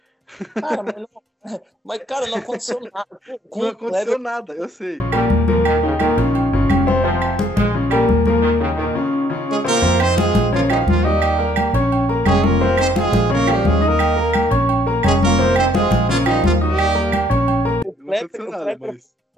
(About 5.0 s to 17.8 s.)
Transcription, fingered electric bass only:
5.00 5.26 A#1 medium
5.30 6.11 D#2 medium
6.17 6.50 A#1 medium
6.52 6.68 G1 medium
6.69 7.50 F1 medium
7.57 8.05 A#1 loud
8.09 8.90 D#2 loud
9.82 10.31 F2 loud
10.34 10.83 A#1 medium
10.87 11.68 D#2 medium
11.73 12.22 A#1 loud
12.25 13.07 F1 loud
13.12 13.61 A#1 loud
13.64 14.46 D#2 loud
14.51 15.00 A#1 loud
15.04 15.85 F1 medium
15.91 16.39 A#1 medium
16.43 17.24 D#2 loud
17.30 17.79 A#1 loud

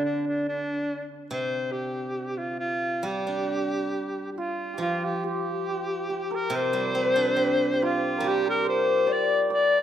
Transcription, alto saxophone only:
0.04 0.25 D4 medium
0.27 0.47 D4 medium
0.48 1.08 D4 medium
1.32 1.73 C5 medium
1.72 2.40 G4 medium
2.38 2.59 F4 medium
2.60 3.07 F4 medium
3.06 4.30 G4 medium
4.32 4.40 G4 soft
4.38 4.81 F4 medium
4.81 5.06 F4 medium
5.05 5.25 G4 medium
5.26 6.37 G4 medium
6.35 6.57 A#4 medium
6.56 7.86 C5 medium
7.84 8.30 F4 medium
8.28 8.47 G4 medium
8.50 8.68 A#4 medium
8.69 9.14 C5 medium
9.13 9.42 D5 medium
9.54 9.82 D5 medium

